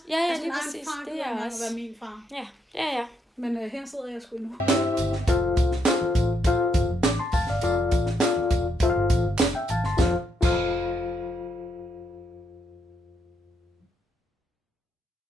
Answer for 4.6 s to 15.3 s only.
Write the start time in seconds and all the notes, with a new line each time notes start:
Already playing: G2 C4 G4 E5
4.68 E4 G4 C5 E5, snare, clap, closed hi-hat, tambourine, high conga
4.97 G1, closed hi-hat, tambourine, muted conga, high conga, low conga
5.13 snare
5.27 F1 F4 A4 C5 F5, kick, closed hi-hat, tambourine, muted conga, low conga
5.41 high conga
5.56 C2, kick, closed hi-hat, tambourine, muted conga, high conga
5.72 snare
5.85 F4 G#4 C5 F5, snare, clap, closed hi-hat, tambourine, muted conga
5.94 A4
6.01 muted fingered electric bass stroke, high conga
6.15 A1, kick, closed hi-hat, tambourine, low conga
6.44 F4 A4 C5 F5, kick, closed hi-hat, tambourine, muted conga
6.74 G1, kick, closed hi-hat, tambourine, high conga
6.89 F1
7.03 A1 D6, snare, clap, closed hi-hat, tambourine, high conga
7.19 A5 C6
7.32 F1 F5 A5, kick, open hi-hat, tambourine, high conga, low conga
7.47 G1 D5 F5, snare
7.62 F1 F4 A4 D5 F5, closed hi-hat, tambourine, muted conga, low conga
7.77 high conga
7.91 A1, kick, closed hi-hat, tambourine, high conga
8.06 snare
8.20 F4 A4 D5 F5, snare, clap, closed hi-hat, tambourine
8.36 muted fingered electric bass stroke, high conga
8.50 E1, kick, closed hi-hat, tambourine, muted conga, low conga
8.80 F1 F4 A4 C5 E5, kick, closed hi-hat, muted conga
8.90 F5
8.96 G1
9.10 A1, kick, closed hi-hat, tambourine, high conga
9.25 G1
9.39 F1, snare, clap, closed hi-hat, tambourine, muted conga, high conga
9.55 E5 G5
9.68 A1 F5 A5, closed hi-hat, tambourine, high conga, low conga
9.84 G1 A5 C6, snare
9.97 F1 F2 F4 A4 C5, kick, snare, tambourine, high conga
10.02 F5
10.41 F1 F2 F4 A4 C5, kick, crash, tambourine, high conga
10.45 F5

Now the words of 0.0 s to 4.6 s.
Ja, ja, altså, lige præcis. Far, Det er også. være min far. Ja, ja, ja. Men øh, her sidder jeg sgu endnu.